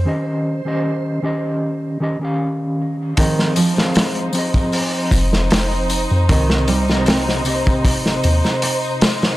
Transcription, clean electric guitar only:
X:1
M:4/4
L:1/16
Q:1/4=77
K:Fm
V:1 name="Clean electric guitar"
[E,DGe]3 [E,DGe]3 [E,DGe]4 [E,DGe] [E,DGf]4- [E,DGf] | [F,CAe]3 [F,CAf]3 [F,CAe]8- [F,CAe]2 | [C,CGe]3 [C,CGe]3 [C,CGe]8- [C,CGe]2 |]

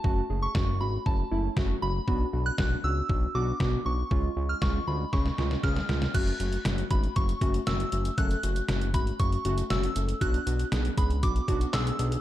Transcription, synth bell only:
X:1
M:4/4
L:1/16
Q:1/4=118
K:F#m
V:1 name="Synth bell"
a3 c'3 b2 a4 z2 b2- | b3 f'3 e'4 d'4 c'2- | c'3 ^e' c'2 b2 c'4 e'4 | f'6 b2 c'4 e'4 |
f'6 b2 c'4 e'4 | f'6 b2 d'4 e'4 |]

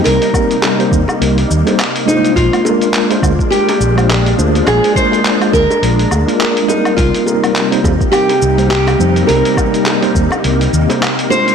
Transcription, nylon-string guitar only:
X:1
M:4/4
L:1/8
Q:"Swing 16ths" 1/4=104
K:Cm
V:1 name="Nylon-string guitar"
B4 z3 E | F4 G3 z | A c2 B4 E | F4 G2 G2 |
B4 z3 c |]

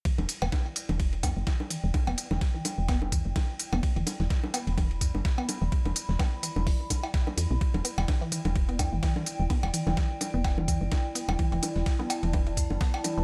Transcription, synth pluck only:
X:1
M:4/4
L:1/16
Q:"Swing 16ths" 1/4=127
K:Em
V:1 name="Synth pluck" clef=bass
E, z2 B, z E, z E, z2 B, z E, z E, z | z B, z E, z E, z2 B, z E, z E, z2 B, | z E, z E, z2 B, z E, z E, z2 B, z E, | z E, z2 B, z E, z E, z2 E z B, z B, |
z2 B, z E, E, E, z2 B, z E, E, E, z2 | B, z E, E, E, z2 B, z E, E, E, z2 B, z | E, E, E, z2 B, z E, E, E, z2 B, z E, E, |]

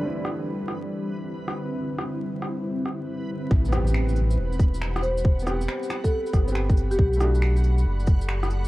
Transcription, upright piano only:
X:1
M:4/4
L:1/16
Q:"Swing 16ths" 1/4=138
K:Ador
V:1 name="Upright piano"
[D,G,A,CE]16- | [D,G,A,CE]16 | z2 [B,CG]12- [B,CG]2- | [B,CG]2 [B,CG]8- [B,CG] [B,CG]4- [B,CG] |
z2 [A,DF]12- [A,DF]2 |]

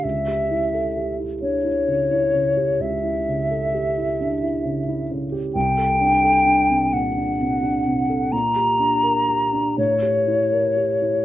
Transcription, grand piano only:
X:1
M:12/8
L:1/16
Q:3/8=43
K:Aphr
V:1 name="Grand piano"
^C,, G E A G E D E ^C, E C, G C,, E C, A G E D E C, E C, G | C,, A D A D C, B,, D C, D C, A B,, G D B G D A,, G E B G E |]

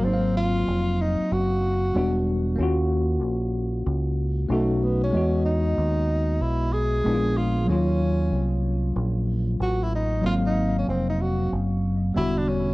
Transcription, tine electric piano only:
X:1
M:4/4
L:1/8
Q:"Swing 16ths" 1/4=94
K:Abmix
V:1 name="Tine electric piano"
[G,B,CEf]6 [=G,=B,=D_G]2 | [B,DFG]6 [=A,^C^D^F]2 | [^G,=B,^F^d]6 [A,_C=D_F=F]2 | [G,B,DF]8 |
[G,B,Cf]6 [=D,=G,=B,_G]2 |]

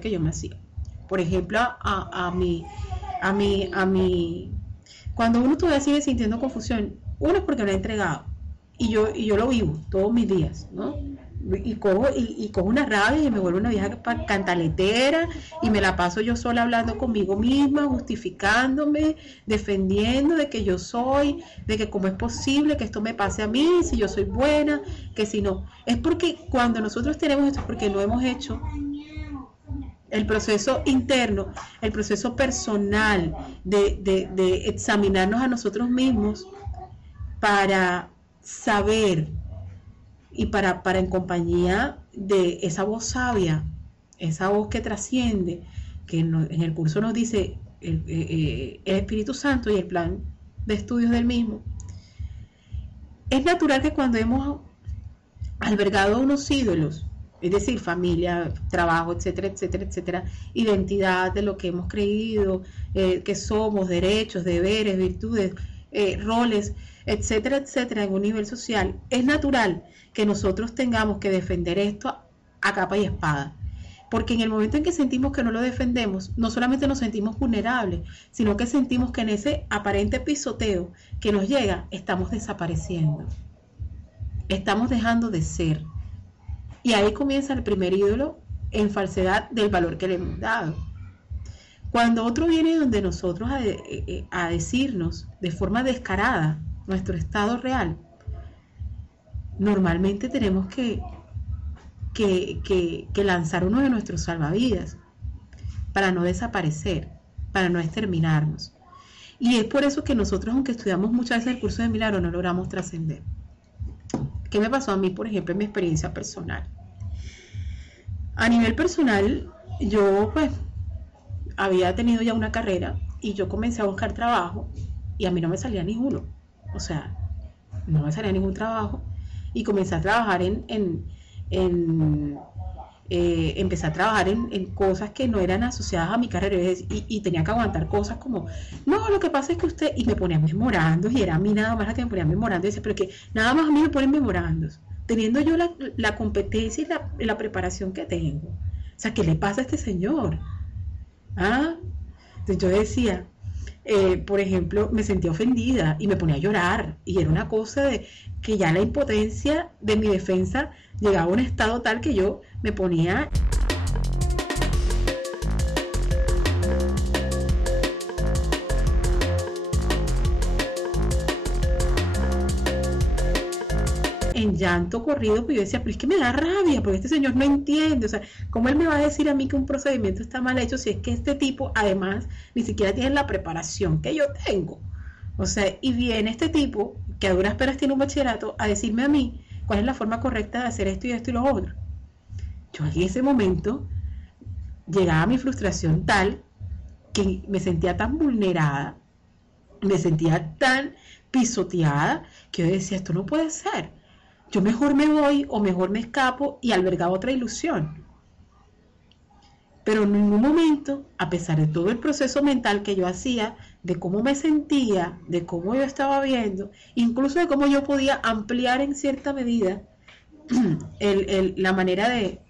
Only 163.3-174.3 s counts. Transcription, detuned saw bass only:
X:1
M:4/4
L:1/8
Q:1/4=174
K:Fm
V:1 name="Detuned saw bass" clef=bass
F,,,2 F,, z4 z | F,,,2 z4 z F,,,- | F,,,2 F,, z4 z | F,,,2 z4 z F,,,- |
F,,,2 F,, z4 F,,, | F,,,2 z4 z F,,,- | F,,,2 F,, z4 z | F,,,2 z4 z F,,, |]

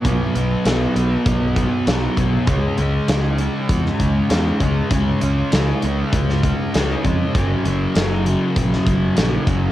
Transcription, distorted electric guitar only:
X:1
M:4/4
L:1/8
Q:1/4=99
K:C#dor
V:1 name="Distorted electric guitar" clef=bass
[B,,F,B,] [F,B,] [B,,F,B,] [F,B,]3 [B,,F,B,] [F,B,] | [C,G,C] [G,C] [C,G,C] [G,C]3 [C,G,C] [G,C] | [C,G,C] [G,C] [C,G,C] [G,C]3 [C,G,C] [G,C] | [F,,C,F,] [C,F,] [F,,C,F,] [C,F,]3 [F,,C,F,] [C,F,] |]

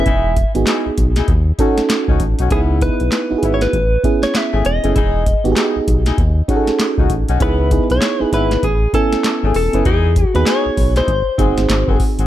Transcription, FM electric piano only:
X:1
M:4/4
L:1/16
Q:"Swing 16ths" 1/4=98
K:C#m
V:1 name="FM electric piano"
z3 [B,DFG]4- [B,DFG] z2 [CDFA]4- [CDFA] z | [B,DEG]2 [B,DEB]3 [B,DEFG]3 z2 [B,CEG]4 z [B,CEG] | z3 [B,DF=G^G]4- [B,DF=G^G] z2 [CDFGA]4- [CDFGA] z | [B,DEG]2 [B,DEG]3 [B,DEG]3 z2 [B,CEg]4 z [B,CEB] |
z3 [B,DFG]4- [B,DFG] z2 [^B,DFG]4- [B,DFG] z |]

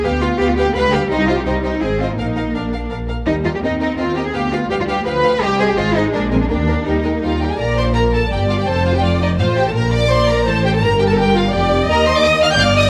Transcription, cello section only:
X:1
M:3/4
L:1/16
Q:1/4=168
K:Eb
V:1 name="Cello section"
G2 F2 G F G2 =B2 G2 | E2 F G E2 E2 A2 F E | E4 D4 z4 | E2 F G E2 E2 F2 G A |
G2 F2 G F G2 =B4 | G2 A G F2 E2 D2 C D | D4 E6 z2 | [K:Bb] B,,8 G,,4 |
F,,8 A,,4 | B,,8 A,,4 | G,,8 F,,4 | [K:Eb] E,,8 G,,4 |]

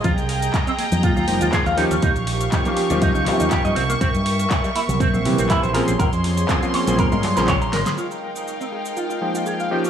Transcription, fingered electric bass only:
X:1
M:4/4
L:1/16
Q:"Swing 16ths" 1/4=121
K:Fm
V:1 name="Fingered electric bass" clef=bass
F,, C,,3 z3 F,, z E,, F,,, E,, z E,, z E,, | E,, B,,,3 z3 E,, z D,, C, E,, z G,, C,, z | C,, G,,3 z3 C,, z B,,, C, B,,, z B,,, z B,,, | B,,, F,,3 z3 B,,, z A,, G,, B,,,3 A,,, z |
z16 |]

